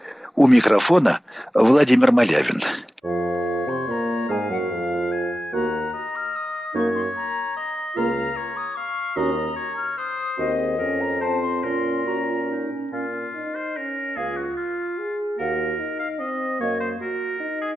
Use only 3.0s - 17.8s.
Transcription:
X:1
M:3/4
L:1/8
Q:1/4=147
K:Bbm
V:1 name="Flute"
f3 c' b2 | a g f3 z | b3 f' e'2 | d' c' b3 z |
b3 e' d'2 | b3 f' e'2 | e3 b =a c' | c'2 b2 z2 |
f z4 z | f z4 z | g z4 z | e z4 z |]
V:2 name="Oboe"
d6 | f4 a2 | g2 e4 | d4 e2 |
f2 d2 f2 | e2 d2 c2- | c z B2 c2 | B4- B z |
F3 c B2 | A G F3 z | B3 f e2 | d c B3 A |]
V:3 name="Clarinet"
F3 c B2 | A G F3 z | G z4 z | E z4 z |
F z4 z | G z4 z | G A B2 F2 | F2 G F E D |
D z4 z | B, z4 z | B, z4 z | B, z4 z |]
V:4 name="French horn"
F,3 C B,2 | A, G, F,3 z | B, z4 z | B, z4 z |
B, z4 z | D z4 z | C2 D2 C2 | D2 D3 z |
z2 E2 D2 | F4 A2 | G2 E2 C2 | B,2 G2 E2 |]
V:5 name="Bassoon" clef=bass
F,,3 C, B,,2 | A,, G,, F,,3 z | E,,2 z4 | G,,2 z4 |
D,,2 z4 | E,,2 z4 | E,,2 F,,4 | B,,4- B,, z |
B,,2 z4 | D,,2 z4 | E,,2 z4 | G,,2 z4 |]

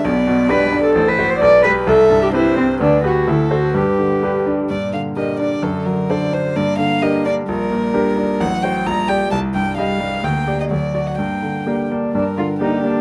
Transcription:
X:1
M:2/4
L:1/16
Q:1/4=129
K:G
V:1 name="Violin"
d8 | c4 B4 | e4 c4 | B4 A4 |
B6 z2 | [K:Gm] d2 f2 e2 d2 | A2 B2 d2 c2 | d2 f2 e2 d2 |
B8 | ^f2 g2 b2 g2 | a2 g2 f4 | g3 e d3 ^f |
g6 z2 | B4 G4 |]
V:2 name="Cello"
B,4 B3 A- | A B2 c d2 B2 | A3 G E2 C2 | D2 F2 E2 F2 |
G6 z2 | [K:Gm] B,,8 | D,8 | B,8 |
G,8 | ^F,4 G,4 | G,8 | B,4 ^F,4 |
B,4 B,2 D2 | D2 F2 E2 D2 |]
V:3 name="Grand piano"
B,,,2 B,,2 [DGB]2 D2 | A,,,2 [Fc]2 B,,,2 [GB]2 | C,,2 G,,2 [CGB]2 C2 | D,,2 [GB]2 D,,2 [Ac]2 |
G,,2 D,2 [DGB]2 D2 | [K:Gm] G,,2 D,2 [DGB]2 D2 | ^F,,2 ^F,2 [DAc]2 D2 | G,,2 D,2 [DGB]2 D2 |
B,,,2 B,,2 [DGB]2 D2 | A,,,2 [^Fc]2 B,,,2 [Gd]2 | C,,2 G,,2 [G,Ge]2 G,2 | D,,2 [Gd]2 D,,2 [^Fd]2 |
G,,2 D,2 [B,Gd]2 B,2 | G,,2 D,2 [B,Gd]2 B,2 |]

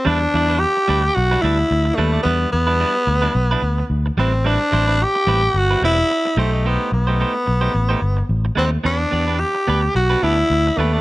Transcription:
X:1
M:4/4
L:1/16
Q:"Swing 16ths" 1/4=109
K:Em
V:1 name="Clean electric guitar"
[G,DEB] z [G,DEd] [G,DEB] z2 [G,DEB] z2 [G,DEB] [G,DEB] z3 [G,DEB] [G,DEd] | [G,DEB]2 z [G,DEB] [G,DEB] z2 [G,DEB] z [G,DEB] z4 [G,CEB] z | [G,CEB] z [G,CEc] [G,CEB] z2 [G,CEB] z2 [G,CEB] [G,CEB] z3 [A,^DGc] [A,DG^d] | [A,^DGc]2 z [A,DGc] [A,DGc] z2 [A,DGc] z [A,DGc] z4 [A,DGc] z |
[B,DGB] z [B,DGd] [B,DGB] z2 [B,DGB] z2 [B,DGB] [B,DGB] z3 [B,DGB] [B,DGd] |]
V:2 name="Tenor saxophone"
D4 G4 F2 E4 A,2 | B,2 B,8- B,2 z2 C2 | D4 G4 F2 E4 A,2 | B,2 B,8- B,2 z2 C2 |
D4 G4 F2 E4 A,2 |]
V:3 name="Fingered electric bass" clef=bass
E,,2 E,,3 z D,,2 B,,,2 D,,2 D,,2 ^D,,2 | E,,2 E,,3 z D,,2 B,,,2 D,,2 D,,2 A,,,2- | A,,,2 A,,,3 z A,,,2 G,,,2 E,,,2 z2 B,,,2- | B,,,2 B,,,3 z B,,,2 A,,,2 G,,,2 A,,,2 ^D,,2 |
E,,2 E,,3 z D,,2 B,,,2 D,,2 D,,2 ^D,,2 |]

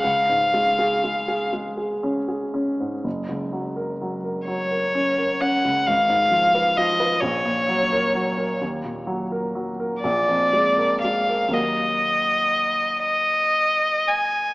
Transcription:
X:1
M:6/8
L:1/16
Q:3/8=41
K:F#
V:1 name="Violin"
e6 z6 | z6 c4 f2 | =f4 d2 c6 | [K:Ebm] z6 =d4 f2 |
e6 e4 a2 |]
V:2 name="Grand piano" clef=bass
C,, G,, G, G G, G G, G C G C G,, | F,,, C,, F, A F, A F, A C A C C,, | _A,,, _A,, =F, _c F, c ^A,,, ^A,, ^F, A F, A | [K:Ebm] E,, B,, G, B G, B B,,, F,, A, B A, B |
[E,,G,B,B]12 |]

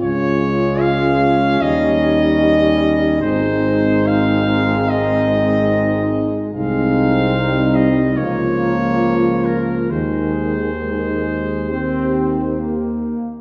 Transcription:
X:1
M:4/4
L:1/8
Q:1/4=72
K:Ab
V:1 name="Flugelhorn"
d2 f2 e4 | c2 f2 e3 z | f3 e d3 B | c6- c z |]
V:2 name="French horn section"
F4 E4- | E8 | E4 F4 | A4 G3 z |]
V:3 name="Trombone section"
D8 | C8 | C4 B,4 | A,2 A,2 C2 B,2 |]
V:4 name="Trombone" clef=bass
A,4 G,4 | A,8 | A,2 G,2 F,4 | E,4 E,3 z |]
V:5 name="Tuba" clef=bass
D,,4 E,,4 | A,,,8 | C,,4 D,,4 | E,,6- E,, z |]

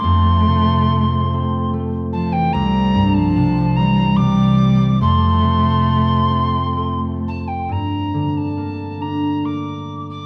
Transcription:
X:1
M:3/4
L:1/16
Q:1/4=70
K:Gm
V:1 name="Tin whistle"
c'8 z2 a g | b3 a3 b2 d'4 | c'8- c'2 a g | b3 a3 b2 d'3 d' |]
V:2 name="Cello" clef=bass
A,8 z2 F, =E, | G,3 F,3 G,2 G,4 | A,8- A,2 z2 | z12 |]
V:3 name="Harp" clef=bass
F,,2 C,2 A,2 C2 A,4 | C,,2 G,,2 C,2 =E,2 C,4 | F,,2 C,2 A,2 C2 A,4 | G,,2 D,2 B,2 D2 B,4 |]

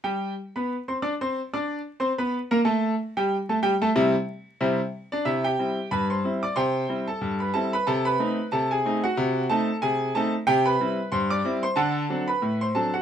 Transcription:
X:1
M:2/4
L:1/16
Q:"Swing 16ths" 1/4=92
K:C
V:1 name="Grand piano"
[G,Gg]3 [B,Bb]2 [Ccc'] [Ddd'] [Ccc']- | [Ccc'] [Ddd']3 [Ccc'] [B,Bb]2 [_B,_B_b] | [A,Aa]3 [G,Gg]2 [A,Aa] [G,Gg] [A,Aa] | [C,G,CE]2 z2 [C,G,CE]2 z [Dd] |
[Ee] [Gg]3 [Bb] [cc']2 [dd'] | [cgc']3 [Aa]2 [Bb] [Aa] [Bb] | [Aa] [Bb]3 [Aa] [_A_a]2 [_G_g]- | [_G_g]2 [Aa]2 [_A_a]2 [=A=a] z |
[Gg] [Bb]3 [cc'] [dd']2 [cc'] | [A^fa]3 [Bb]2 [cc'] [Aa] [^Ff] |]
V:2 name="Grand piano"
z8 | z8 | z8 | z8 |
C,2 [G,CE]2 G,,2 [G,CE]2 | C,2 [G,CE]2 G,,2 [G,CE]2 | C,2 [A,C_E]2 C,2 [A,CE]2 | C,2 [A,C_E]2 C,2 [A,CE]2 |
C,2 [G,CE]2 G,,2 [G,CE]2 | D,2 [^F,CD]2 A,,2 [F,CD]2 |]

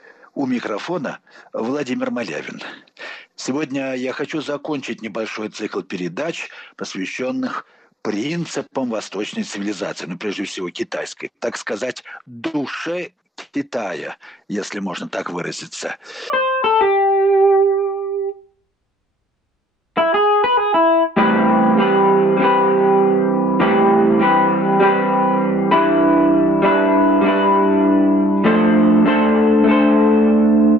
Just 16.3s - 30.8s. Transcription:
X:1
M:4/4
L:1/16
Q:"Swing 16ths" 1/4=99
K:Am
V:1 name="Clean electric guitar"
c2 A G8- G2 z3 | z8 E ^G2 B G E2 z | [A,,E,G,CGB]4 [G,CGB]4 [G,CGB]8 | [A,,E,G,CGB]4 [G,CGB]4 [G,CGB]6 [E,G,DEB]2- |
[E,G,DEB]4 [G,DEB]4 [G,DEB]8 | [F,A,DAc]4 [A,DAc]4 [A,DAc]8 |]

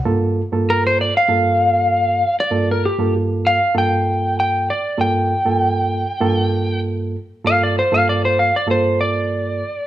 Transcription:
X:1
M:4/4
L:1/16
Q:"Swing 16ths" 1/4=97
K:Gm
V:1 name="Electric slide guitar"
z4 B c d f8 d- | d B G2 z2 f2 g4 g2 d2 | g12 z4 | f d c f d c f d c2 d6 |]
V:2 name="Reed electric piano"
[G,,B,FA]2 z [G,,B,FA]4 z [G,,B,FA]6 z2 | [G,,B,FA]2 z [G,,B,FA]4 z [G,,B,FA]6 z2 | [G,,B,FA]2 z [G,,B,FA]4 z [G,,B,FA]6 z2 | [G,,B,FA]2 z [G,,B,FA]4 z [G,,B,FA]6 z2 |]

